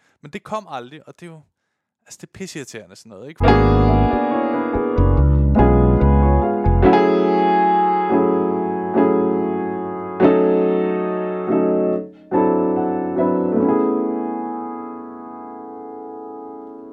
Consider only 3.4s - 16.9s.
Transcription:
3.44 fretless electric bass G#1, upright piano A#3 B3 D4 F#4
3.48 upright piano G#4
3.88 upright piano G#4 E5
4.11 upright piano F#4 D5, muted fretless electric bass stroke
4.31 upright piano E4 C#5
4.54 upright piano D4 B4
4.73 upright piano B3 G#4, muted fretless electric bass stroke
4.96 fretless electric bass F#1, upright piano D4 B4
5.17 fretless electric bass C#2
5.55 fretless electric bass B1, upright piano G#3 B3 C#4 F4
5.59 upright piano G#4
6.00 fretless electric bass C#2, upright piano B4
6.22 upright piano F4 C#5
6.42 upright piano G#4 F5
6.64 fretless electric bass F1, upright piano B4 G#5
6.82 upright piano F#3 A3 C#4 E4 F#4
6.93 upright piano G#4
8.09 upright piano F#3 A3 C#4 E4
8.13 upright piano G#4
8.94 upright piano F#3 A3 C#4 E4 G#4
10.20 upright piano F#3 A3 C#4 D#4
10.24 upright piano A4
11.47 upright piano F#3 A3 C#4 D#4
11.51 upright piano A4
12.31 upright piano F#3 C4 D4 E4 A4 A5
12.76 upright piano F#5
13.16 upright piano F#3 C4 D4 E4 E5
13.20 upright piano B4
13.52 upright piano A3
13.56 upright piano B3 C#4
13.65 upright piano E4 G#4

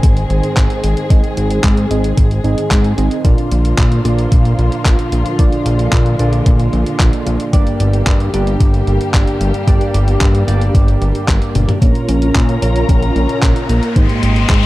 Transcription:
Already playing: analog polysynth G#2 C4 D#4 G#4 D#5, string section D#3 G#3 C4 G#4
0.03 analog synth bass G#1, kick, closed hi-hat
0.17 closed hi-hat
0.30 analog synth bass G#1, closed hi-hat
0.43 closed hi-hat
0.57 analog synth bass G#1, kick, clap, closed hi-hat
0.70 closed hi-hat
0.83 analog synth bass G#1, closed hi-hat
0.97 closed hi-hat
1.10 analog synth bass G#1, analog polysynth G#2 C4 D#4 G#4 D#5, kick, closed hi-hat
1.24 closed hi-hat
1.37 analog synth bass G#1, closed hi-hat
1.50 closed hi-hat
1.64 analog synth bass G#2, kick, clap, closed hi-hat
1.77 closed hi-hat
1.91 analog synth bass G#1, analog polysynth G#2 C4 D#4 G#4 D#5, closed hi-hat
2.04 closed hi-hat
2.17 analog synth bass G#1, kick, closed hi-hat
2.31 closed hi-hat
2.44 analog synth bass G#1, analog polysynth G#2 C4 D#4 G#4 D#5, closed hi-hat
2.58 closed hi-hat
2.71 analog synth bass G#2, kick, clap, closed hi-hat
2.84 closed hi-hat
2.98 analog synth bass G#1, analog polysynth C4 D#4 G#4 D#5, closed hi-hat
3.11 closed hi-hat
3.24 analog synth bass A#1, analog polysynth A#2 A#3 D4 F4 D5, string section D3 F3 A#3 F4, kick, closed hi-hat
3.38 closed hi-hat
3.51 analog synth bass A#1, closed hi-hat
3.65 closed hi-hat
3.78 analog synth bass A#2, kick, clap, closed hi-hat
3.92 closed hi-hat
4.05 analog synth bass A#1, analog polysynth A#2 A#3 D4 F4 D5, closed hi-hat
4.19 closed hi-hat
4.32 analog synth bass A#1, kick, closed hi-hat
4.45 closed hi-hat
4.59 analog synth bass A#1, closed hi-hat
4.72 closed hi-hat
4.85 analog synth bass A#1, kick, clap, closed hi-hat
4.99 closed hi-hat
5.12 analog synth bass A#1, closed hi-hat
5.26 closed hi-hat
5.39 analog synth bass A#1, analog polysynth A#2 A#3 D4 F4 D5, string section G#3, kick, closed hi-hat
5.52 closed hi-hat
5.66 analog synth bass A#1, closed hi-hat
5.79 closed hi-hat
5.93 analog synth bass A#2, kick, clap, closed hi-hat
6.06 closed hi-hat
6.19 analog synth bass A#1, analog polysynth A#2 A#3 D4 F4 D5, closed hi-hat
6.33 closed hi-hat
6.46 analog synth bass A#1, kick, closed hi-hat
6.60 closed hi-hat
6.73 analog synth bass A#1, closed hi-hat
6.86 closed hi-hat
7.00 analog synth bass A#1, kick, clap, closed hi-hat
7.13 closed hi-hat
7.27 analog synth bass A#1, closed hi-hat
7.40 closed hi-hat
7.53 analog synth bass G1, analog polysynth G2 A#3 D4 G4 D5, string section G3 A#3 G4, kick, closed hi-hat
7.67 closed hi-hat
7.80 analog synth bass G1, closed hi-hat
7.93 closed hi-hat
8.07 analog synth bass G2, kick, clap, closed hi-hat
8.20 closed hi-hat
8.34 analog synth bass G1, analog polysynth G2 A#3 D4 G4 D5, closed hi-hat
8.47 closed hi-hat
8.60 analog synth bass G1, kick, closed hi-hat
8.74 closed hi-hat
8.87 analog synth bass G1, closed hi-hat
9.01 closed hi-hat
9.14 analog synth bass G1, kick, clap, closed hi-hat
9.27 closed hi-hat
9.41 analog synth bass G1, closed hi-hat
9.54 closed hi-hat
9.67 analog synth bass G1, analog polysynth G2 A#3 D4 G4 D5, kick, closed hi-hat
9.81 closed hi-hat
9.94 analog synth bass G1, closed hi-hat
10.08 closed hi-hat
10.21 analog synth bass G2, kick, clap, closed hi-hat
10.35 closed hi-hat
10.48 analog synth bass G1, analog polysynth G2 A#3 D4 G4 D5, closed hi-hat
10.61 closed hi-hat
10.75 analog synth bass G1, kick, closed hi-hat
10.88 closed hi-hat
11.01 analog synth bass G1, closed hi-hat
11.15 closed hi-hat
11.28 analog synth bass G1, kick, clap, closed hi-hat
11.42 closed hi-hat
11.55 analog synth bass G1, closed hi-hat, high tom
11.69 closed hi-hat, mid tom
11.82 analog synth bass A#1, analog polysynth A#2 A#3 C#4 F4 C#5, string section F4 A#4 C#5 A#5, kick, closed hi-hat, riser
11.95 closed hi-hat
12.08 analog synth bass A#1, analog synth lead C#4, closed hi-hat
12.22 closed hi-hat
12.35 analog synth bass A#2, kick, clap, closed hi-hat
12.49 closed hi-hat
12.62 analog synth bass A#1, analog polysynth A#2 A#3 C#4 F4 C#5, closed hi-hat
12.76 closed hi-hat
12.89 analog synth bass A#1, analog synth lead C#4, kick, closed hi-hat
13.03 closed hi-hat
13.16 analog synth bass A#1, closed hi-hat
13.29 closed hi-hat
13.42 analog synth bass A#1, kick, clap, closed hi-hat
13.56 closed hi-hat
13.69 analog synth bass A#1, analog synth lead A#3, closed hi-hat
13.83 closed hi-hat
13.96 analog synth bass G#1, analog polysynth G#2 G#3 D#4 G4 C5, string section G#3 D#5 G5 C6, kick, closed hi-hat
14.09 closed hi-hat
14.23 analog synth bass G#1, closed hi-hat
14.36 closed hi-hat
14.49 analog synth bass G#2, analog synth lead G#3, kick, clap, closed hi-hat

